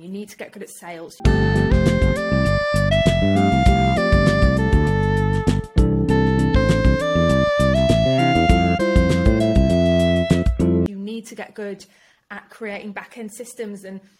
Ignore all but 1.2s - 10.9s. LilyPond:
<<
  \new Staff \with { instrumentName = "Soprano saxophone" } { \time 4/4 \key g \mixolydian \tempo 4 = 99 a'8. c''8. d''4~ d''16 e''8. f''8~ | f''8 d''4 a'2 r8 | a'8. c''8. d''4~ d''16 e''8. f''8~ | f''8 c''4 e''2 r8 | }
  \new Staff \with { instrumentName = "Tine electric piano" } { \time 4/4 \key g \mixolydian <f a c' g'>8 <f a c' g'>4. r4. <f a c' g'>8 | <f a c' g'>8 <f a c' g'>4. r4. <e c' d' a'>8~ | <e c' d' a'>8 <e c' d' a'>4. r4. <e c' d' e'>8 | <g e' f' a'>8 <g e' f' c''>4. r4. <g e' f' a'>8 | }
  \new Staff \with { instrumentName = "Fretless electric bass" } { \clef bass \time 4/4 \key g \mixolydian g,,8. f,,8 g,,16 r16 c,16 g,,16 r16 g,,8 f,,16 g,8 c,16 | c,8 r16 g,,8 c,8 d,16 g,,4 g,,16 r16 c,8 | c,8. a,,8 c,16 r16 e,16 c,16 r16 c,8 a,,16 c8 e,16 | f,8 r16 f,8 a,8 c,16 f,4 f,16 r16 f,8 | }
  \new DrumStaff \with { instrumentName = "Drums" } \drummode { \time 4/4 <cymc bd>8 <hh sn>16 <bd sn>16 <hh sn>16 <hh bd>16 <hh sn>8 hh8 hh16 hh16 <hh sn>8 hh16 hh16 | <hh bd>8 <hh sn>16 <hh bd>16 <hh sn>16 <hh bd>16 hh16 <hh bd>16 hh16 hh16 hh16 <hh sn>16 <hh sn>16 hh16 <hh bd>8 | hh16 sn16 hh16 bd16 <hh sn>16 <hh bd>16 hh8 hh8 hh16 <hh sn>16 <hh sn>8 hh16 hh16 | <hh bd>8 hh16 <hh bd>16 <hh sn>16 <hh bd>16 <hh sn>16 <hh bd>16 hh16 hh16 hh16 hh16 <hh sn>16 <hh bd>16 hh8 | }
>>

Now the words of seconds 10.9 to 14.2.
You need to get good at creating back end systems and